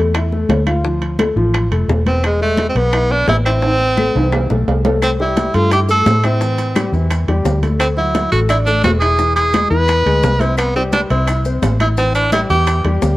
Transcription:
Already playing: E2 A3 A4
0.14 E4 E5, high bongo, high conga, high timbale, claves
0.32 A3 A4, high bongo, high conga
0.49 D2, high bongo, low bongo, high conga, high timbale, low timbale
0.67 F4 F5, high conga, high timbale, claves
0.84 F3 F4, high bongo
1.02 high bongo, high conga, high timbale
1.19 A3 A4, high bongo, high conga, high timbale, low timbale, claves
1.36 A1 F3 F4, high bongo
1.54 high bongo, high conga, high timbale, claves
1.71 F1 A3 A4, high bongo, high conga, high timbale
1.88 E1, high bongo, low bongo, high conga, low timbale
2.06 B3 C4 B4, high conga, high timbale
2.23 G#3, high bongo, high conga, high timbale, claves
2.40 G#3 A3 G#4, high bongo, high conga
2.57 high bongo, high conga, high timbale, low timbale
2.69 C4
2.75 B1 B3 B4, high bongo, high conga, high timbale
2.93 E4 E5, high bongo, high conga, high timbale, claves
3.10 B3 D4 B4, high bongo, high conga
3.27 A1 E4, high bongo, low bongo, high conga, high timbale, low timbale
3.45 C4 E4 E5, high timbale, claves
3.62 E3 E4, high bongo, high conga, high timbale
3.80 high bongo, high conga
3.97 A3 A4, high bongo, high conga, claves
4.15 C2 E3 E4, high bongo, high timbale
4.32 high bongo, high conga, low timbale, claves
4.50 B1 A3 A4, high bongo, high conga, low timbale
4.68 C2, high conga, low timbale
4.85 A3 A4, low bongo, high conga, low timbale
5.02 C4, high bongo, high conga, high timbale, claves, maracas
5.20 G3 E4 G4, high bongo, high conga
5.37 high bongo, high conga, high timbale, low timbale, maracas
5.54 G2 A3 F4 A4, high bongo, high conga, high timbale, maracas
5.71 E4 G4 E5, high bongo, high conga, high timbale, claves, maracas
5.89 A3 A4, high bongo, high conga, maracas
6.06 A2, high bongo, low bongo, high conga, high timbale, low timbale, maracas
6.24 C4 E4 E5, high conga, high timbale, claves, maracas
6.41 E3 E4, high bongo, high conga, maracas
6.58 high bongo, high conga, high timbale, maracas
6.76 G3 G4, high bongo, high conga, high timbale, low timbale, claves, maracas
6.92 E2 E3 E4, high bongo, maracas
7.10 high bongo, high conga, high timbale, claves, maracas
7.28 E2 G3 G4, high bongo, high conga, high timbale
7.45 D2, high bongo, low bongo, high conga, low timbale, maracas
7.62 A3 A4, high conga, high timbale, maracas
7.80 C4, high bongo, high conga, high timbale, claves, maracas
7.97 F#3 E4 F#4, high bongo, high conga
8.15 high bongo, high conga, high timbale, low timbale, maracas
8.32 A1 A3 F#4 A4, high bongo, high conga, high timbale, maracas
8.49 D4 E4 D5, high bongo, high conga, high timbale, claves, maracas
8.66 A3 D4 A4, high bongo, high conga, maracas
8.84 E1 F#4, high bongo, low bongo, high conga, high timbale, low timbale, maracas
9.00 E4 G#4 E5, high timbale, claves, maracas
9.19 E3 E4, high bongo, high conga, maracas
9.36 G#4, high bongo, high conga, high timbale, maracas
9.53 G#3 G#4, high bongo, high conga, high timbale, low timbale, claves, maracas
9.70 E2 E3 E4 B4, high bongo, maracas
9.88 high bongo, high conga, high timbale, claves, maracas
10.06 D2 G#3 G#4, high bongo, high conga, high timbale
10.23 C2, high bongo, low bongo, high conga, low timbale, maracas
10.40 C4 E4 C5, high conga, high timbale, maracas
10.58 B3, high bongo, high conga, high timbale, claves, maracas
10.76 G3 C4 G4, high bongo, high conga
10.93 D4, high bongo, high conga, high timbale, low timbale, maracas
11.10 C2 C4 E4 C5, high bongo, high conga, high timbale, maracas
11.27 E4 E5, high bongo, high conga, high timbale, claves, maracas
11.45 C4 C5, high bongo, high conga, maracas
11.62 A1, high bongo, low bongo, high conga, high timbale, low timbale, maracas
11.80 E4 E5, high conga, high timbale, claves, maracas
11.97 E3 C4 E4, high bongo, high conga, maracas
12.15 D4, high bongo, high conga, high timbale, maracas
12.32 G3 E4 G4, high bongo, high conga, high timbale, low timbale, claves, maracas
12.49 E2 E3 E4 G4, high bongo, maracas
12.67 high bongo, high conga, high timbale, claves, maracas
12.84 E2 G3 G4, high bongo, high conga, high timbale
13.02 D2, high bongo, low bongo, high conga, low timbale, maracas

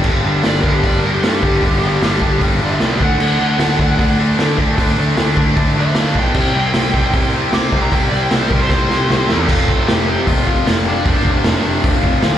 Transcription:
0.04 G1 G2 D3 G3 B3, kick, crash
0.08 D4
0.25 G1 G2 D3 G3 B3 D4
0.44 G1 G2 D3 G3 B3 D4 D5, snare, open hi-hat
0.61 G1 G2 D3 A#4, kick
0.65 G3 B3 D4
0.74 G4
0.83 G1 G2 D3 G3 B3 D4 D5, kick, open hi-hat
0.99 A#4
1.04 G2 D3 G3 B3 D4
1.14 G4
1.21 G2 D3 G3 B3, snare, open hi-hat
1.25 D4 G4
1.43 G1 G2 D3 G3 B3 D4, kick
1.63 G1 G2 D3 G3 B3 D4, kick, open hi-hat
1.82 G1 G2 D3 G3 B3 D4
2.02 G1 G2 D3 G3 B3 D4, snare, open hi-hat
2.22 G1 G2 D3 G3 B3 D4, kick
2.41 G1 G2 D3 G3 B3 D4, kick, open hi-hat
2.61 G1 G2 D3 G3 B3 D4 G4 E5
2.80 C2 G2 D3 G3 B3 D4, snare, open hi-hat
2.85 B4 G5
3.00 D2 D3 F#3 A3 D4 F#5, kick
3.18 D2 D3 F#3 A3 D4, crash
3.39 D2 D3 F#3 A3 D4
3.58 D2 D3 F#3 A3 D4, snare, open hi-hat
3.79 D2 D3 F#3 A3 D4, kick
3.99 D2 D3 F#3 A3 D4, kick, open hi-hat
4.19 D3 F#3 A3 D4
4.39 D3 F#3 A3 D4, snare, open hi-hat
4.57 D2 D3 F#3 A3 D4, kick
4.78 D2 D3 F#3 A3 D4, kick, open hi-hat
4.98 D2 D3 F#3 A3 D4
5.17 D2 D3 F#3 A3 D4, snare, open hi-hat
5.37 D2 D3 F#3 A3 D4, kick
5.57 D2 D3 F#3 A3 D4, kick, open hi-hat
5.75 D2 D3 F#3 D4 C5
5.79 A3 D4 E5
5.95 D2 D3 A3, snare, open hi-hat
5.99 F#3 A3 D4 A4 F5
6.15 B1 D3 F#3 A3 D4, kick
6.19 G5
6.34 C2 C3 G3 C4 E4, kick, crash
6.54 C2 C3 G3 C4 E4
6.74 C2 C3 G3 C4 E4, snare, open hi-hat
6.94 C2 C3 G3 C4 E4, kick
7.13 C2 C3 G3 C4 E4, kick, open hi-hat
7.34 C3 G3 C4 E4
7.52 C3 G3 C4 E4 D6, snare, open hi-hat
7.72 C2 C3 G3 C4 E4, kick
7.82 A#5
7.91 C2 C3 G3 C4 E4 G5, kick, open hi-hat
8.09 C2 C3 G3 C4 E4 D5
8.23 G5
8.30 C2 C3 G3 C4 E4, snare, open hi-hat
8.36 C5
8.48 C2 C3 G3 C4 E4 A#4, kick
8.61 C5
8.69 C2 C3 G3 C4 E4, kick, snare
8.90 C2 C3 G3 C4 E4, snare
9.09 C2 C3 G3 C4 E4, snare
9.29 E2 C3 G3 C4 E4, snare
9.47 F1 F2 C3 F3 A3 C4 A4, kick, crash
9.51 F4
9.68 kick
9.86 F1 G4, snare, open hi-hat
10.09 G4
10.27 F1 F2 C3 F3 F4, kick, open hi-hat
10.46 F2 C3 F3 F4, kick
10.66 F1 F2 C3 F3 F4, snare, open hi-hat
10.88 D4
11.04 F1 F2 C3 F3 A3 C4 F4, kick, open hi-hat
11.25 F1, kick
11.44 F1, snare, open hi-hat
11.65 F1
11.83 F1 F2 C3 F3, kick, open hi-hat
12.02 F1 F2 C3 F3, kick
12.22 D2 F2 C3 F3, snare, open hi-hat

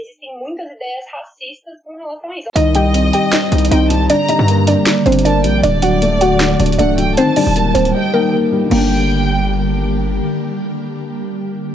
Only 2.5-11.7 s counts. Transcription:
2.56 C2 D#3 G3 C4 D#4 G4 D#5, closed hi-hat
2.75 G3 G4 G5, closed hi-hat
2.94 C4, closed hi-hat
3.13 G4 G5, closed hi-hat
3.33 D#5, snare, clap, closed hi-hat
3.52 C2 D#4, closed hi-hat
3.58 closed hi-hat
3.65 closed hi-hat
3.71 C2 C4 D#4 D#5 G5, closed hi-hat
3.90 G3 A5, closed hi-hat
4.10 D3 A#3 D4 D5 A#5, closed hi-hat
4.29 G3 D#4 D#5, closed hi-hat
4.39 G2
4.48 A#3, closed hi-hat
4.67 D4 D5, closed hi-hat
4.87 D5, snare, clap, closed hi-hat
5.06 G1 C4 D4 C5, closed hi-hat
5.12 closed hi-hat
5.19 closed hi-hat
5.25 A#3 D4 D5 A5, closed hi-hat
5.44 A#1 G3 G5, closed hi-hat
5.63 D1 D3 F#3 A3 D4 F#4 D5, closed hi-hat
5.82 F#3 F#4 F#5, closed hi-hat
6.02 A3, closed hi-hat
6.21 F#4 F#5, closed hi-hat
6.40 D5, snare, clap, closed hi-hat
6.60 D1 D4, closed hi-hat
6.66 closed hi-hat
6.72 closed hi-hat
6.79 C1 A3 D4 D5 F#5, closed hi-hat
6.98 F#3 G5, closed hi-hat
7.17 D#3 G3 A#3 C4 G4 C5 A5, closed hi-hat
7.36 G3 D4 D5, open hi-hat
7.47 D#1
7.56 A#3, closed hi-hat
7.75 D1 C4 C5, closed hi-hat
7.85 closed hi-hat
7.94 D#5 G5
8.14 A#3 D#4 A#4
8.33 A#3
8.52 G3
8.65 D3
8.69 G1 D3 G3 A#3 G4 G5, crash
8.77 D4

